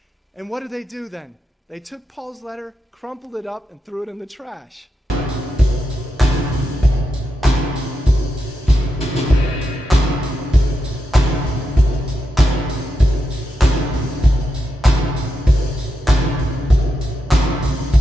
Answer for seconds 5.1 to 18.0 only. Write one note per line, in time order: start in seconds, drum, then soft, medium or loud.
5.29 hi-hat pedal medium
5.29 open hi-hat medium
5.29 tambourine medium
5.59 kick loud
5.59 hi-hat pedal medium
5.59 open hi-hat loud
5.59 tambourine medium
5.90 hi-hat pedal medium
5.90 open hi-hat medium
5.90 tambourine medium
6.20 kick loud
6.20 snare loud
6.20 clap medium
6.20 hi-hat pedal medium
6.20 open hi-hat medium
6.20 tambourine medium
6.52 floor tom medium
6.52 hi-hat pedal medium
6.52 open hi-hat medium
6.52 tambourine soft
6.83 kick loud
6.83 hi-hat pedal medium
6.83 open hi-hat medium
6.83 tambourine soft
7.14 hi-hat pedal medium
7.14 open hi-hat medium
7.14 tambourine medium
7.44 kick loud
7.44 snare loud
7.44 clap medium
7.44 hi-hat pedal medium
7.44 open hi-hat medium
7.44 tambourine medium
7.76 hi-hat pedal medium
7.76 open hi-hat medium
7.76 tambourine medium
8.06 kick loud
8.06 hi-hat pedal medium
8.06 open hi-hat loud
8.06 tambourine medium
8.37 hi-hat pedal medium
8.37 open hi-hat medium
8.37 tambourine medium
8.53 open hi-hat medium
8.68 kick loud
8.68 snare medium
8.68 tambourine medium
8.99 snare medium
9.15 snare medium
9.30 kick loud
9.30 crash loud
9.30 tambourine soft
9.61 hi-hat pedal medium
9.61 open hi-hat medium
9.61 tambourine medium
9.91 kick loud
9.91 snare loud
9.91 clap medium
9.91 hi-hat pedal medium
9.91 open hi-hat medium
9.91 tambourine loud
10.23 hi-hat pedal medium
10.23 open hi-hat medium
10.23 tambourine medium
10.53 kick loud
10.53 hi-hat pedal medium
10.53 open hi-hat loud
10.53 tambourine medium
10.84 hi-hat pedal medium
10.84 open hi-hat medium
10.84 tambourine medium
11.15 kick loud
11.15 snare loud
11.15 clap medium
11.15 hi-hat pedal medium
11.15 open hi-hat medium
11.15 tambourine medium
11.46 floor tom medium
11.46 hi-hat pedal medium
11.46 open hi-hat medium
11.62 open hi-hat medium
11.77 kick loud
11.77 hi-hat pedal medium
11.77 open hi-hat medium
11.92 hi-hat pedal medium
12.08 hi-hat pedal medium
12.08 open hi-hat medium
12.08 tambourine medium
12.38 kick loud
12.38 snare loud
12.38 clap medium
12.38 hi-hat pedal medium
12.38 open hi-hat medium
12.38 tambourine medium
12.69 hi-hat pedal medium
12.69 open hi-hat medium
12.69 tambourine medium
13.00 kick loud
13.00 hi-hat pedal medium
13.00 open hi-hat loud
13.00 tambourine medium
13.30 hi-hat pedal medium
13.30 open hi-hat medium
13.30 tambourine medium
13.47 open hi-hat medium
13.62 kick loud
13.62 snare loud
13.62 clap medium
13.62 hi-hat pedal medium
13.62 open hi-hat medium
13.62 tambourine medium
13.78 hi-hat pedal medium
13.93 floor tom medium
13.93 hi-hat pedal medium
13.93 open hi-hat medium
13.93 tambourine soft
14.09 open hi-hat medium
14.23 kick loud
14.23 hi-hat pedal medium
14.23 open hi-hat medium
14.23 tambourine soft
14.39 hi-hat pedal medium
14.54 hi-hat pedal medium
14.54 open hi-hat medium
14.54 tambourine medium
14.85 kick loud
14.85 snare loud
14.85 clap medium
14.85 hi-hat pedal medium
14.85 open hi-hat medium
14.85 tambourine medium
15.16 hi-hat pedal medium
15.16 open hi-hat medium
15.16 tambourine medium
15.47 kick loud
15.47 hi-hat pedal medium
15.47 open hi-hat loud
15.47 tambourine medium
15.78 hi-hat pedal medium
15.78 open hi-hat medium
15.78 tambourine medium
16.08 kick loud
16.08 snare loud
16.08 clap medium
16.08 hi-hat pedal medium
16.08 open hi-hat medium
16.08 tambourine medium
16.39 floor tom medium
16.39 hi-hat pedal medium
16.39 open hi-hat medium
16.70 kick loud
16.70 hi-hat pedal medium
16.70 open hi-hat medium
16.70 tambourine soft
17.01 hi-hat pedal medium
17.01 open hi-hat medium
17.01 tambourine medium
17.31 kick loud
17.31 snare loud
17.31 clap medium
17.31 hi-hat pedal medium
17.31 open hi-hat medium
17.31 tambourine medium
17.63 floor tom medium
17.63 hi-hat pedal medium
17.63 open hi-hat medium
17.63 tambourine medium
17.93 kick loud
17.93 hi-hat pedal medium
17.93 open hi-hat loud
17.93 tambourine medium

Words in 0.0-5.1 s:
And what did they do then? They took Paul's letter, crumpled it up, and threw it in the trash.